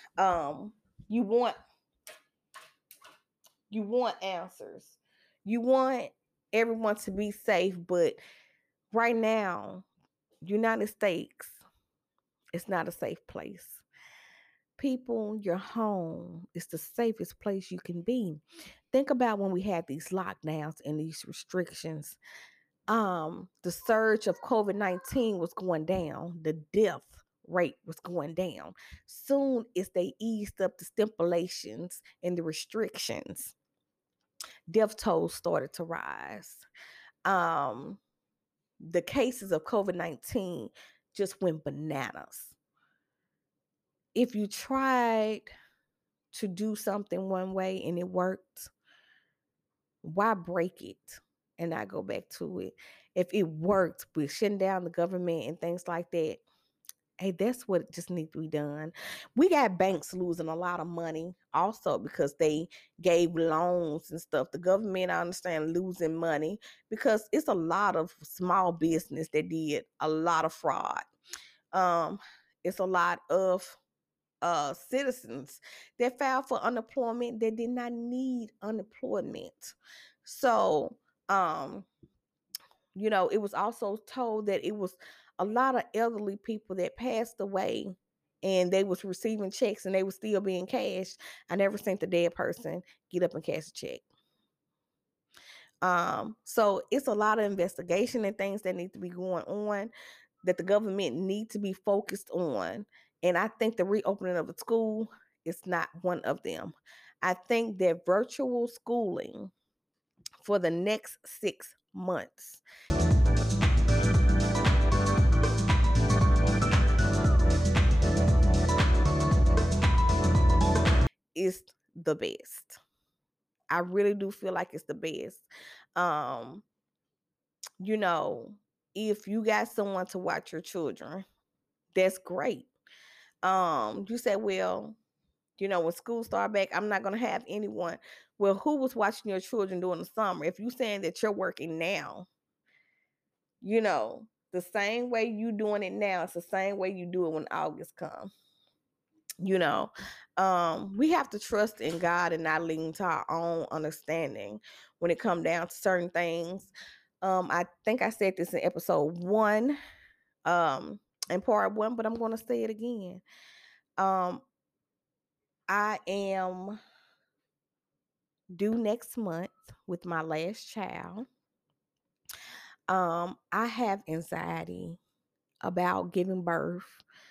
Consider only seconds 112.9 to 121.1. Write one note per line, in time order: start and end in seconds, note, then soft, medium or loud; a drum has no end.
112.90 113.09 E3 medium
112.90 113.09 F#3 medium
112.90 113.09 A3 medium
112.90 113.10 D4 loud
112.90 113.07 F#4 medium
112.90 113.07 A4 medium
112.90 113.07 B4 medium
112.90 113.09 C#5 medium
113.00 113.08 E2 medium
113.00 closed hi-hat medium
113.00 maracas medium
113.11 113.72 A1 medium
113.11 117.20 E4 medium
113.11 117.20 G4 medium
113.11 121.07 B4 medium
113.11 119.27 D5 medium
113.11 kick loud
113.11 maracas medium
113.25 113.42 A3 medium
113.25 113.42 B3 medium
113.25 113.42 D4 medium
113.25 113.43 G4 medium
113.25 closed hi-hat soft
113.25 maracas soft
113.37 open hi-hat loud
113.50 closed hi-hat medium
113.50 high conga medium
113.50 maracas medium
113.62 kick loud
113.62 clap loud
113.62 maracas medium
113.77 closed hi-hat soft
113.77 low conga medium
113.77 maracas soft
113.88 114.00 A1 medium
113.88 114.11 A3 medium
113.88 114.11 B3 medium
113.88 114.12 D4 medium
113.88 114.12 G4 loud
113.88 open hi-hat medium
114.03 114.62 A1 medium
114.03 closed hi-hat medium
114.03 high conga medium
114.03 maracas medium
114.14 114.51 A3 medium
114.14 114.51 B3 medium
114.14 114.51 D4 medium
114.14 114.51 G4 loud
114.14 kick loud
114.14 maracas medium
114.29 closed hi-hat medium
114.29 high conga medium
114.29 maracas soft
114.40 open hi-hat loud
114.55 114.89 A3 medium
114.55 114.89 B3 medium
114.55 114.89 D4 medium
114.55 114.89 G4 loud
114.55 114.65 B5 medium
114.55 closed hi-hat medium
114.55 maracas medium
114.65 114.77 A1 medium
114.65 kick loud
114.65 clap loud
114.65 maracas medium
114.81 maracas soft
114.91 115.12 G1 loud
114.91 115.29 A3 medium
114.91 115.29 B3 medium
114.91 115.29 D4 medium
114.91 115.29 G4 medium
114.91 115.01 C#6 medium
114.91 open hi-hat medium
114.91 low conga medium
115.06 115.14 C#6 medium
115.06 closed hi-hat medium
115.06 maracas medium
115.18 115.79 A1 loud
115.18 kick loud
115.18 maracas medium
115.32 115.49 A3 medium
115.32 115.49 B3 medium
115.32 115.49 D4 medium
115.32 115.50 G4 medium
115.32 closed hi-hat soft
115.32 maracas soft
115.43 cross-stick medium
115.43 open hi-hat loud
115.58 closed hi-hat medium
115.58 high conga medium
115.58 maracas medium
115.69 115.79 B5 medium
115.69 kick loud
115.69 clap loud
115.69 maracas medium
115.84 115.91 B5 medium
115.84 closed hi-hat medium
115.84 low conga medium
115.84 maracas soft
115.95 116.07 A1 loud
115.95 116.18 A3 medium
115.95 116.18 B3 medium
115.95 116.18 D4 medium
115.95 116.19 G4 loud
115.95 open hi-hat medium
116.09 116.69 A1 medium
116.09 116.17 C#6 medium
116.09 closed hi-hat medium
116.09 high conga medium
116.09 maracas medium
116.21 116.58 A3 medium
116.21 116.58 B3 medium
116.21 116.58 D4 medium
116.21 116.58 G4 loud
116.21 116.31 C#6 medium
116.21 kick loud
116.21 maracas medium
116.36 closed hi-hat medium
116.36 maracas soft
116.47 open hi-hat loud
116.47 high conga medium
116.61 116.96 A3 medium
116.61 116.96 B3 medium
116.61 116.96 D4 medium
116.61 116.96 G4 loud
116.61 116.72 E6 medium
116.61 closed hi-hat medium
116.61 low conga medium
116.61 maracas medium
116.72 116.84 A1 medium
116.72 kick loud
116.72 clap loud
116.72 maracas medium
116.88 maracas soft
116.98 117.19 G1 loud
116.98 117.36 E3 medium
116.98 117.36 F#3 medium
116.98 117.36 A3 medium
116.98 117.36 D4 loud
116.98 117.30 F#6 medium
116.98 open hi-hat medium
116.98 low conga medium
117.13 closed hi-hat medium
117.13 maracas medium
117.24 121.07 F#4 medium
117.24 121.07 A4 medium
117.24 kick loud
117.24 maracas medium
117.39 117.56 E3 medium
117.39 117.56 F#3 medium
117.39 117.56 A3 medium
117.39 117.56 D4 loud
117.39 closed hi-hat soft
117.39 maracas soft
117.50 open hi-hat loud
117.65 closed hi-hat medium
117.65 high conga medium
117.65 maracas medium
117.76 kick loud
117.76 clap loud
117.76 maracas medium
117.91 closed hi-hat medium
117.91 low conga medium
117.91 maracas soft
118.02 118.13 E1 loud
118.02 118.25 E3 medium
118.02 118.25 F#3 medium
118.02 118.25 A3 medium
118.02 118.25 D4 loud
118.02 open hi-hat medium
118.16 118.76 E1 medium
118.16 closed hi-hat medium
118.16 high conga medium
118.16 maracas medium
118.27 118.65 E3 medium
118.27 118.65 F#3 medium
118.27 118.65 A3 medium
118.27 118.65 D4 loud
118.27 kick loud
118.27 maracas medium
118.43 closed hi-hat medium
118.43 high conga medium
118.43 maracas soft
118.54 open hi-hat loud
118.68 119.03 E3 medium
118.68 119.03 F#3 medium
118.68 119.03 A3 medium
118.68 119.03 D4 medium
118.68 118.79 B5 medium
118.68 closed hi-hat medium
118.68 maracas medium
118.79 118.91 E1 loud
118.79 kick loud
118.79 clap loud
118.79 maracas medium
118.94 maracas soft
119.05 119.26 D2 loud
119.05 119.42 E3 medium
119.05 119.43 F#3 medium
119.05 119.43 A3 medium
119.05 119.43 D4 loud
119.05 119.15 C#6 medium
119.05 open hi-hat medium
119.05 low conga medium
119.20 119.27 C#6 medium
119.20 closed hi-hat medium
119.20 maracas medium
119.31 119.92 E1 loud
119.31 121.07 E5 medium
119.31 kick loud
119.31 maracas medium
119.46 119.63 E3 medium
119.46 119.63 F#3 medium
119.46 119.63 A3 medium
119.46 119.63 D4 loud
119.46 closed hi-hat soft
119.46 maracas soft
119.57 cross-stick medium
119.57 open hi-hat loud
119.71 closed hi-hat medium
119.71 high conga medium
119.71 maracas medium
119.83 119.93 B5 medium
119.83 kick loud
119.83 clap loud
119.83 maracas medium
119.98 120.05 B5 medium
119.98 closed hi-hat medium
119.98 low conga medium
119.98 maracas soft
120.09 120.20 E1 loud
120.09 120.32 E3 medium
120.09 120.32 F#3 medium
120.09 120.32 A3 medium
120.09 120.32 D4 loud
120.09 open hi-hat medium
120.24 120.82 E1 medium
120.24 closed hi-hat medium
120.24 high conga medium
120.24 maracas medium
120.34 120.58 E3 medium
120.34 120.58 F#3 medium
120.34 120.59 A3 medium
120.34 120.59 D4 loud
120.34 120.44 B5 medium
120.34 kick loud
120.34 maracas medium
120.49 120.57 B5 medium
120.49 closed hi-hat medium
120.49 maracas soft
120.60 121.07 E3 medium
120.60 121.07 F#3 medium
120.60 121.07 A3 medium
120.60 121.07 D4 loud
120.60 121.01 A5 medium
120.60 open hi-hat loud
120.60 high conga medium
120.75 cross-stick medium
120.75 closed hi-hat medium
120.75 low conga medium
120.75 maracas medium
120.86 kick loud
120.86 clap loud
120.86 maracas medium
121.01 121.07 B1 medium
121.01 closed hi-hat soft
121.01 maracas soft